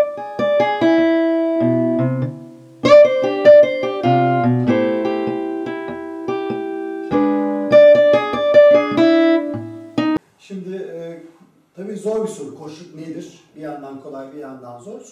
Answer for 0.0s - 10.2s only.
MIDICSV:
0, 0, Header, 1, 2, 480
1, 0, Start_track
1, 0, Tempo, 610998
1, 1742, Time_signature, 4, 2, 24, 8
1, 7990, End_track
2, 0, Start_track
2, 0, Title_t, "Steel-string acoustic guitar"
2, 0, Program_c, 0, 25
2, 0, Note_on_c, 0, 40, 71
2, 136, Note_on_c, 0, 68, 47
2, 264, Note_off_c, 0, 40, 0
2, 304, Note_on_c, 0, 56, 73
2, 306, Note_on_c, 0, 74, 108
2, 459, Note_off_c, 0, 68, 0
2, 464, Note_off_c, 0, 74, 0
2, 469, Note_on_c, 0, 68, 103
2, 626, Note_off_c, 0, 68, 0
2, 639, Note_on_c, 0, 64, 101
2, 748, Note_off_c, 0, 56, 0
2, 769, Note_on_c, 0, 40, 65
2, 1220, Note_off_c, 0, 40, 0
2, 1260, Note_on_c, 0, 47, 67
2, 1557, Note_off_c, 0, 47, 0
2, 1560, Note_on_c, 0, 48, 65
2, 1590, Note_off_c, 0, 64, 0
2, 1739, Note_off_c, 0, 48, 0
2, 1743, Note_on_c, 0, 50, 72
2, 2187, Note_off_c, 0, 50, 0
2, 2225, Note_on_c, 0, 62, 68
2, 2238, Note_on_c, 0, 74, 123
2, 2389, Note_off_c, 0, 74, 0
2, 2392, Note_on_c, 0, 72, 97
2, 2520, Note_off_c, 0, 62, 0
2, 2529, Note_on_c, 0, 62, 51
2, 2541, Note_on_c, 0, 67, 99
2, 2547, Note_off_c, 0, 72, 0
2, 2701, Note_off_c, 0, 67, 0
2, 2706, Note_on_c, 0, 45, 71
2, 2711, Note_on_c, 0, 74, 122
2, 2848, Note_off_c, 0, 74, 0
2, 2851, Note_on_c, 0, 72, 100
2, 3008, Note_on_c, 0, 67, 89
2, 3016, Note_off_c, 0, 72, 0
2, 3148, Note_off_c, 0, 45, 0
2, 3165, Note_off_c, 0, 67, 0
2, 3168, Note_on_c, 0, 65, 109
2, 3180, Note_on_c, 0, 48, 69
2, 3479, Note_off_c, 0, 65, 0
2, 3481, Note_off_c, 0, 48, 0
2, 3484, Note_on_c, 0, 47, 71
2, 3641, Note_off_c, 0, 62, 0
2, 3660, Note_off_c, 0, 47, 0
2, 3666, Note_on_c, 0, 45, 80
2, 3672, Note_on_c, 0, 57, 68
2, 3678, Note_on_c, 0, 64, 66
2, 3684, Note_on_c, 0, 67, 62
2, 3688, Note_on_c, 0, 72, 71
2, 3955, Note_off_c, 0, 67, 0
2, 3965, Note_on_c, 0, 67, 65
2, 4108, Note_off_c, 0, 45, 0
2, 4130, Note_off_c, 0, 57, 0
2, 4140, Note_on_c, 0, 57, 68
2, 4444, Note_off_c, 0, 64, 0
2, 4448, Note_on_c, 0, 64, 65
2, 4585, Note_off_c, 0, 57, 0
2, 4619, Note_on_c, 0, 40, 75
2, 4924, Note_off_c, 0, 67, 0
2, 4934, Note_on_c, 0, 67, 68
2, 5064, Note_off_c, 0, 40, 0
2, 5105, Note_on_c, 0, 57, 71
2, 5547, Note_off_c, 0, 57, 0
2, 5563, Note_off_c, 0, 67, 0
2, 5572, Note_off_c, 0, 72, 0
2, 5583, Note_on_c, 0, 40, 83
2, 5589, Note_on_c, 0, 56, 58
2, 5591, Note_off_c, 0, 64, 0
2, 5594, Note_on_c, 0, 62, 53
2, 5598, Note_on_c, 0, 68, 54
2, 5606, Note_on_c, 0, 71, 52
2, 6026, Note_off_c, 0, 40, 0
2, 6044, Note_off_c, 0, 56, 0
2, 6053, Note_on_c, 0, 56, 78
2, 6062, Note_off_c, 0, 71, 0
2, 6065, Note_on_c, 0, 74, 120
2, 6222, Note_off_c, 0, 74, 0
2, 6244, Note_on_c, 0, 74, 116
2, 6380, Note_off_c, 0, 68, 0
2, 6389, Note_on_c, 0, 68, 110
2, 6391, Note_off_c, 0, 74, 0
2, 6501, Note_off_c, 0, 56, 0
2, 6542, Note_on_c, 0, 40, 70
2, 6544, Note_off_c, 0, 68, 0
2, 6546, Note_on_c, 0, 74, 110
2, 6699, Note_off_c, 0, 74, 0
2, 6709, Note_on_c, 0, 74, 102
2, 6830, Note_off_c, 0, 62, 0
2, 6839, Note_on_c, 0, 62, 52
2, 6864, Note_off_c, 0, 74, 0
2, 6869, Note_on_c, 0, 68, 109
2, 6986, Note_off_c, 0, 40, 0
2, 7001, Note_on_c, 0, 56, 72
2, 7024, Note_off_c, 0, 68, 0
2, 7049, Note_on_c, 0, 64, 127
2, 7339, Note_off_c, 0, 64, 0
2, 7455, Note_off_c, 0, 56, 0
2, 7476, Note_off_c, 0, 62, 0
2, 7492, Note_on_c, 0, 45, 66
2, 7837, Note_on_c, 0, 63, 94
2, 7941, Note_off_c, 0, 45, 0
2, 7990, Note_off_c, 0, 63, 0
2, 7990, End_track
0, 0, End_of_file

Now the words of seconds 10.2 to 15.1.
Şimdi e, tabii zor bir soru. Koçluk nedir? Bir yandan kolay bir yandan zor.